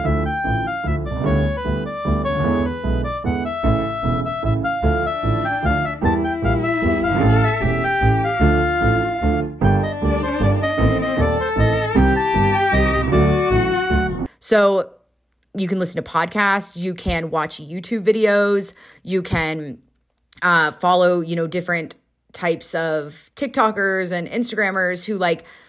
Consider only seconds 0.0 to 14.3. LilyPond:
<<
  \new Staff \with { instrumentName = "Bandoneon" } { \time 3/4 \key d \minor \tempo 4 = 151 e''8 g''4 f''8 e''8 d''8 | cis''8. b'8. d''4 cis''8~ | cis''8 b'4 d''8 fis''8 e''8~ | e''4. e''8 e''8 f''8~ |
f''8 e''4 g''8 f''8 e''8 | a''8 g''8 f''8 e''4 f''8~ | f''8 e''4 g''4 f''8~ | f''2~ f''8 r8 |
\key g \minor g''8 ees''8 d''8 c''8 d''8 ees''8~ | ees''8 ees''8 d''8 c''8 ees''8. r16 | g''8 a''4 g''8 ees''8 ees''8 | d''4 fis''4. r8 | }
  \new Staff \with { instrumentName = "Cello" } { \time 3/4 \key d \minor r2. | r2. | r2. | r2. |
d'2. | e'2. | a'4 g'2 | f'2~ f'8 r8 |
\key g \minor d'2. | c'4 a'2 | g'2. | fis'2~ fis'8 r8 | }
  \new Staff \with { instrumentName = "Grand piano" } { \clef bass \time 3/4 \key d \minor <d, d f a e'>8 r8 <a,, a, d f a e'>8 r8 <d, d f a e'>8 r32 b,,32 c,32 cis,32 | <d, d g b e'>8 r8 <d, d g b e'>8 r8 <d, d g b e'>8 r32 cis,32 d,32 ees,32 | <e, d e gis b e'>8 r8 <b,, b, d gis b e'>8 r8 <e, d e gis b e'>8 r8 | <a,, a, cis e a e'>8 r8 <e,, e, cis e a e'>8 r8 <a,, a, cis e a e'>8 r8 |
<d, d f a e'>8 r8 <a,, a, d f a e'>8 r8 <d, d f a e'>8 r8 | <e, e g bes g'>8 r8 <bes,, bes, e g bes g'>8 r8 <e, e g bes g'>8 r32 fis,,32 g,,32 gis,,32 | <a,, a, e a cis' g'>8 r8 <e,, e, e a cis' g'>8 r8 <a,, a, e a cis' g'>8 r8 | <d, d f a d' a'>8 r8 <a,, a, f a d' a'>8 r8 <d, d f a d' a'>8 r8 |
\key g \minor <g,, g, d g bes g'>8 r8 <d, d g bes g'>8 r8 <g,, g, d g bes g'>8 r8 | <a,, a, ees a c' a'>8 r8 <ees,, ees, ees a c' a'>8 r8 <a,, a, ees a c' a'>8 r8 | <c, c ees g c' g'>8 r8 <g,, g, ees g c' g'>8 r8 <c, c ees g c' g'>8 r32 b,,32 c,32 cis,32 | <d, d fis a fis'>8 r8 <a,, a, d fis a fis'>8 r8 <d, d fis a fis'>8 r32 e,32 f,32 r32 | }
  \new Staff \with { instrumentName = "Double bass" } { \clef bass \time 3/4 \key d \minor d,8 r8 a,,8 r8 d,8 c,8 | d,8 r8 d,8 r8 d,8 d,8 | e,8 r8 b,,8 r8 e,8 r8 | a,,8 r8 e,,8 r8 a,,8 r8 |
d,8 r8 a,,8 r8 d,8 r8 | e,8 r8 bes,,8 r8 e,8 g,,8 | a,,8 r8 e,,8 r8 a,,8 r8 | d,8 r8 a,,8 r8 d,8 r8 |
\key g \minor g,,8 r8 d,8 r8 g,,8 r8 | a,,8 r8 ees,8 r8 a,,8 r8 | c,8 r8 g,,8 r8 c,8 c,8 | d,8 r8 a,,8 r8 d,8 f,,8 | }
>>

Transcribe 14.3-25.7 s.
So you can listen to podcasts, you can watch YouTube videos, you can uh, follow, you know, different types of TikTokers and Instagrammers who like